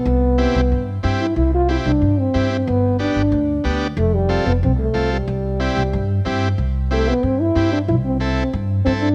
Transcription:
<<
  \new Staff \with { instrumentName = "Transistor combo organ" } { \time 4/4 \key c \major \tempo 4 = 184 r4 <c' e' g'>8 r4. <c' e' g'>8 r8 | r4 <c' e' g'>8 r4. <c' e' g'>8 r8 | r4 <b d' g'>8 r4. <b d' g'>8 r8 | r4 <c' f' a'>8 r4. <c' f' a'>8 r8 |
r4 <c' e' g'>8 r4. <c' e' g'>8 r8 | r4 <c' e' g'>8 r4. <c' e' g'>8 r8 | r4 <c' e' a'>8 r4. <c' e' a'>8 r8 | }
  \new Staff \with { instrumentName = "French horn" } { \time 4/4 \key c \major b2~ b8 r4 e'8 | e'8 f'8 e'8 d'4 c'4 c'8 | b4 d'2~ d'8 r8 | a8 g4 b8 c'8 a4 g8~ |
g2.~ g8 r8 | r4 a8 b8 c'8 e'4 d'8 | e'8 c'8 c'4 r4 c'8 d'8 | }
  \new Staff \with { instrumentName = "Upright bass" } { \clef bass \time 4/4 \key c \major c,4. c,8 g,4 g,4 | c,4. c,8 g,4 g,4 | g,,4. g,,8 d,4 d,4 | f,,4. f,,8 c,4 c,4 |
c,4. c,8 g,4 g,4 | c,2 g,4 g,4 | c,2 g,4 g,4 | }
>>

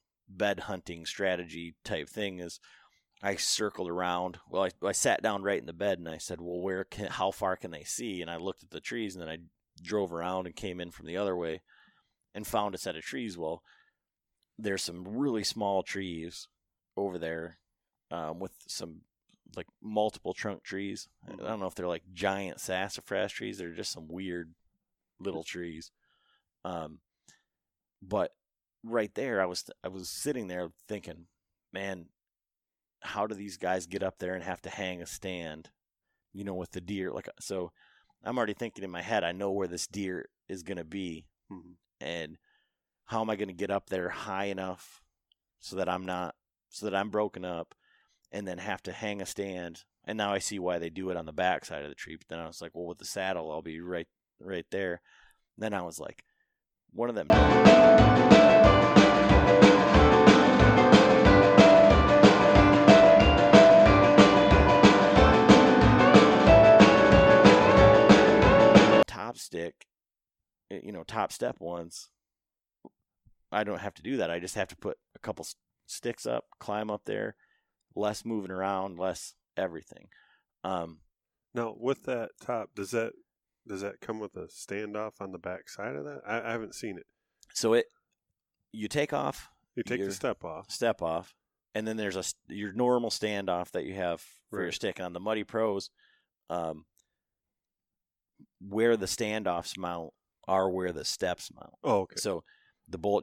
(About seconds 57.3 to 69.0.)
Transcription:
<<
  \new Staff \with { instrumentName = "Clean electric guitar" } { \time 4/4 \key g \major \tempo 4 = 184 fis''4 e''4 fis''4 e''8 e''8 | d''4 d''4 b'8 b'4 r8 | r2 r8 c''4. | b'4 e''4 d''2 |
f''4 e''4 f''4 e''4 | d''4 d''8 b'4 b'4 r8 | r2 r8 d''4. | e''8 e''8 cis''4 cis''4 b'8 cis''8~ |
cis''4 a'4 cis''4. cis''8 | }
  \new Staff \with { instrumentName = "Steel-string acoustic guitar" } { \time 4/4 \key g \major <d a c' fis' a'>8 <c' fis' a'>8 <d a c' fis' a'>8 <c' fis' a'>8 <a c' fis' a'>8 <c' fis' a'>8 <d a c' fis' a'>8 <c' fis' a'>8 | <g d' f' b'>8 <d' f' b'>8 <g d' f' b'>8 <d' f' b'>8 <g d' f' b'>8 <d' f' b'>8 <g d' f' b'>8 <d' f' b'>8 | <d a c' fis' a'>8 <c' fis' a'>8 <d a c' fis' a'>8 <c' fis' a'>8 <a c' fis' a'>8 <c' fis' a'>8 <d a c' fis' a'>8 <c' fis' a'>8 | <g d' f' b'>8 <d' f' b'>8 <g d' f' b'>8 <d' f' b'>8 <g d' f' b'>8 <d' f' b'>8 <g d' f' b'>8 <d' f' b'>8 |
<g d' f' b'>8 <d' f' b'>8 <g d' f' b'>8 <d' f' b'>8 <g d' f' b'>8 <d' f' b'>8 <g d' f' b'>8 <d' f' b'>8 | <g d' f' b'>8 <d' f' b'>8 <g d' f' b'>8 <d' f' b'>8 <g d' f' b'>8 <d' f' b'>8 <g d' f' b'>8 <d' f' b'>8 | <d a c' fis' a'>8 <c' fis' a'>8 <d a c' fis' a'>8 <c' fis' a'>8 <a c' fis' a'>8 <c' fis' a'>8 <d a c' fis' a'>8 <c' fis' a'>8 | <a, e g cis' e' a'>8 <g cis' e' a'>8 <a, e g cis' e' a'>8 <g cis' e' a'>8 <g cis' e' a'>8 <g cis' e' a'>8 <a, e g cis' e' a'>8 <g cis' e' a'>8 |
<a, e g cis' e' a'>8 <g cis' e' a'>8 <a, e g cis' e' a'>8 <g cis' e' a'>8 <g cis' e' a'>8 <g cis' e' a'>8 <a, e g cis' e' a'>8 <g cis' e' a'>8 | }
  \new Staff \with { instrumentName = "Clean electric guitar" } { \clef bass \time 4/4 \key g \major <d a>8 <d a>8 <d b>8 <d b>8 <d b>8 <d b>8 <d a>8 <d a>8 | <g, d>8 <g, d>8 <g, e>8 <g, e>8 <g, e>8 <g, e>8 <g, d>8 <g, d>8 | <d a>8 <d a>8 <d b>8 <d b>8 <d b>8 <d b>8 <d a>8 <d a>8 | <g, d>8 <g, d>8 <g, e>8 <g, e>8 <g, e>8 <g, e>8 <g, d>8 <g, d>8 |
<g, d>8 <g, d>8 <g, e>8 <g, e>8 <g, e>8 <g, e>8 <g, d>8 <g, d>8 | <g, d>8 <g, d>8 <g, e>8 <g, e>8 <g, e>8 <g, e>8 <g, d>8 <g, d>8 | <d a>8 <d a>8 <d b>8 <d b>8 <d b>8 <d b>8 <d a>8 <d a>8 | <a, e>8 <a, e>8 <a, fis>8 <a, fis>8 <a, fis>8 <a, fis>8 <a, e>8 <a, e>8 |
<a, e>8 <a, e>8 <a, fis>8 <a, fis>8 <a, fis>8 <a, fis>8 <a, e>8 <a, e>8 | }
  \new Staff \with { instrumentName = "Upright bass" } { \clef bass \time 4/4 \key g \major d,8 r8 fis,8 fis,8 a,8 r8 b,8 c8 | g,,8 r8 b,,8 b,,8 d,8 r8 e,8 f,8 | d,8 r8 fis,8 fis,8 a,8 r8 b,8 c8 | g,,8 r8 b,,8 b,,8 d,8 r8 e,8 f,8 |
g,,8 r8 b,,8 b,,8 d,8 r8 e,8 f,8 | g,,8 r8 b,,8 b,,8 d,8 r8 e,8 cis,8 | d,8 r8 fis,8 fis,8 a,8 r8 b,8 c8 | a,,8 r8 cis,8 cis,8 e,8 r8 fis,8 g,8 |
a,,8 r8 cis,8 cis,8 e,8 r8 fis,8 fis,,8 | }
  \new DrumStaff \with { instrumentName = "Drums" } \drummode { \time 4/4 <bd sn>8 sn8 <hhp sn>8 sn8 <bd sn>8 sn8 <hhp sn>8 sn8 | <bd sn>8 sn8 <hhp sn>8 sn16 sn16 <bd sn>8 sn8 <hhp sn>8 sn16 sn16 | <bd sn>8 sn8 <hhp sn>8 sn16 sn16 <bd sn>8 sn8 <hhp sn>8 sn16 sn16 | <bd sn>8 sn8 <hhp sn>8 sn16 sn16 <bd sn>8 sn8 <hhp sn>8 sn16 sn16 |
<bd sn>8 sn8 <hhp sn>8 sn8 <bd sn>8 sn8 <hhp sn>8 sn16 sn16 | <bd sn>8 sn8 <hhp sn>8 sn8 <bd sn>8 sn8 <hhp sn>8 sn16 sn16 | <bd sn>8 sn8 <hhp sn>8 sn8 <bd sn>8 sn8 <hhp sn>8 sn16 sn16 | <bd sn>8 sn8 <hhp sn>8 sn16 sn16 <bd sn>8 sn8 <hhp sn>8 sn16 sn16 |
<bd sn>8 sn8 <hhp sn>8 sn8 <bd sn>8 sn8 <hhp sn>8 sn8 | }
>>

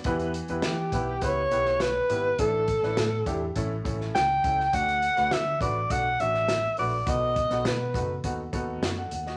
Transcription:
<<
  \new Staff \with { instrumentName = "Alto saxophone" } { \time 4/4 \key d \major \tempo 4 = 103 r4 g'4 cis''4 b'4 | a'2 r4 g''4 | fis''4 e''8 d''8 fis''8 e''4 d''8 | dis''4 b'4 r2 | }
  \new Staff \with { instrumentName = "Upright piano" } { \time 4/4 \key d \major <b e' g' b'>8 r16 <b e' g' b'>8 r16 <b e' g' b'>16 r16 <b e' g' b'>16 r16 <b e' g' b'>8 r8 <b e' g' b'>16 r16 | <a d' e' a'>8 r16 <a d' e' b'>8 r16 <a d' e' g'>16 r16 <a cis' e' a'>16 r16 <a cis' e' a'>8 r8 <a cis' e' a'>16 r16 | <a d' fis' a'>8 r16 <a d' fis' b'>8 r16 <a d' fis' b'>16 r16 <a d' fis' a'>16 r16 <a d' fis' a'>8 r8 <a d' fis' b'>16 r16 | <b dis' fis' a'>8 r16 <b dis' fis' a'>8 r16 <b dis' fis' a'>16 r16 <b dis' fis' a'>16 r16 <b dis' fis' a'>8 <fis' dis''>16 <a' fis''>16 <a' fis''>16 <fis' dis''>16 | }
  \new Staff \with { instrumentName = "Upright piano" } { \clef bass \time 4/4 \key d \major e4. r2 r8 | a,4. r8 a,4. r8 | d4. r2 r8 | b,4. r2 r8 | }
  \new Staff \with { instrumentName = "Fingered electric bass" } { \clef bass \time 4/4 \key d \major e,8. e,16 e8 b,,8 cis,8 b,,4 gis,,8 | a,,8. a,,16 a,8 e,8 a,,8 a,,8 cis,8 cis,8 | d,8. d,16 d8 a,,8 b,,8 a,,4 bes,,8 | b,,8. b,,16 b,8 fis,,8 dis,8 dis,8 fis,8 dis,8 | }
  \new DrumStaff \with { instrumentName = "Drums" } \drummode { \time 4/4 <hh bd>16 hh16 hh16 hh16 <hh sn>8 <hh bd>8 <hh bd>8 hh16 sn16 <hh sn>8 hh8 | <hh bd>8 <hh bd>16 sn16 <hh sn>8 <hh bd>8 <hh bd>8 <hh bd>16 sn16 <hh sn>8 <hh bd>16 sn16 | <hh bd>16 hh16 hh16 <hh sn>16 <hh sn>8 <hh bd>8 <hh bd>8 hh16 sn16 <hh sn>8 hho8 | <hh bd>8 <hh bd>16 <hh sn>16 <hh sn>8 <hh bd>8 <hh bd>8 <hh bd>8 <hh sn>8 hh16 sn16 | }
>>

